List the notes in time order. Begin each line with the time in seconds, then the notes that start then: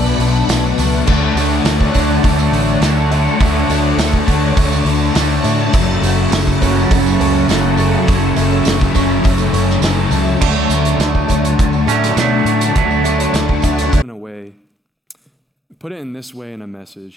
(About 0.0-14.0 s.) Already playing: B1 B2 F#3 A3 B3 D4 B4 F#5 B5
0.06 tambourine
0.18 B1 B3 D4, open hi-hat
0.22 F#3
0.36 tambourine
0.48 B1 B2 F#3 A3 B3, snare, open hi-hat, tambourine
0.78 C#2 F#3 A3 B3, open hi-hat, tambourine
0.93 tambourine
1.06 D2 D3 F#3 A3 C#5 A5, kick, tambourine, crash
1.10 D4
1.35 D2 A3 D4, open hi-hat, tambourine
1.39 A3
1.64 D2 D3 A3 D4, snare, open hi-hat, tambourine
1.81 kick
1.94 D2 D3 A3 D4, kick, open hi-hat, tambourine
2.23 D2 D3 A3 D4, kick, open hi-hat
2.39 tambourine
2.52 A1 A3 D4, open hi-hat
2.69 tambourine
2.81 D2 D3 A3 D4, snare, open hi-hat, tambourine
2.97 tambourine
3.12 A3 D4, open hi-hat
3.27 tambourine
3.40 D2 D3 A3 D4, kick, open hi-hat, tambourine
3.69 D2 A3 D4, open hi-hat, tambourine
3.97 D2 D3 A3 D4, snare, open hi-hat, tambourine
4.13 kick
4.27 D2 D3 A3 D4, kick, open hi-hat, tambourine
4.57 D2 D3 A3 D4, kick, open hi-hat
4.72 tambourine
4.85 D2 A3 D4, open hi-hat
5.01 tambourine
5.15 D2 D3 A3 D4, snare, open hi-hat, tambourine
5.31 tambourine
5.43 A2 A3 D4, open hi-hat, tambourine
5.60 tambourine
5.71 F#1 F#2 C#3 F#3 A3 C#4 A4 F#5, kick, open hi-hat, tambourine
6.02 F#1 C#3 F#3 A3, open hi-hat, tambourine
6.32 F#1 F#2 C#3 F#3 A3, snare, open hi-hat, tambourine
6.47 kick
6.61 F#1 F#2 C#3 F#3 C#4, kick, open hi-hat, tambourine
6.90 F#1 F#2 C#3 F#3 A3, kick, open hi-hat
7.06 tambourine
7.19 C#2 C#3 F#3 C#4, open hi-hat
7.35 tambourine
7.48 F#1 F#2 C#3 F#3 A3, snare, open hi-hat, tambourine
7.63 tambourine
7.77 C#3 F#3 A3, open hi-hat, tambourine
7.93 tambourine
8.06 F#1 F#2 C#3 F#3 A3 E5, kick, open hi-hat
8.35 F#1 C#3 F#3 A3, open hi-hat, tambourine
8.51 tambourine
8.65 F#1 F#2 C#3 F#3 A3, snare, open hi-hat, tambourine
8.80 kick, tambourine
8.94 F#1 F#2 C#3 F#3 C#4, kick, open hi-hat, tambourine
9.10 tambourine
9.24 F#1 F#2 C#3 F#3 A3, kick, open hi-hat, tambourine
9.38 tambourine
9.53 F#1 F#3 C#4, open hi-hat
9.57 C#3
9.70 snare
9.81 F#1 F#2 C#3 A3, snare, open hi-hat, tambourine
9.86 F#3
10.10 C#2 F#3 A3, open hi-hat, tambourine
10.15 C#3
10.26 tambourine
10.41 D2 D3 F#3 A3 D4 C#5 F#5 A5, kick, crash
10.45 D4
10.69 D2 A3 D4, closed hi-hat, tambourine
10.75 A3
10.85 closed hi-hat
10.99 D2 D3 A3 D4, snare, closed hi-hat, tambourine
11.15 kick, tambourine
11.28 D2 A3 D4, kick, closed hi-hat, tambourine
11.45 closed hi-hat
11.59 D2, kick, closed hi-hat
11.73 tambourine
11.87 A2 F#3 A3 C#4 D4, closed hi-hat, tambourine
11.92 D3
12.04 snare, closed hi-hat
12.16 B2 D3 F#3 A3 D4, snare, closed hi-hat, tambourine
12.45 A2, closed hi-hat
12.61 closed hi-hat, tambourine
12.74 D2 D3 F#3 A3 D4, kick, closed hi-hat
12.90 tambourine
13.04 A3 D4, closed hi-hat, tambourine
13.20 closed hi-hat
13.34 D2 D3 A3 D4, snare, closed hi-hat, tambourine
13.48 kick, tambourine
13.62 D2 A3 D4, kick, closed hi-hat, tambourine
13.79 closed hi-hat
13.93 D2, kick, closed hi-hat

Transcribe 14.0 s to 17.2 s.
in a way, put it in this way in a message.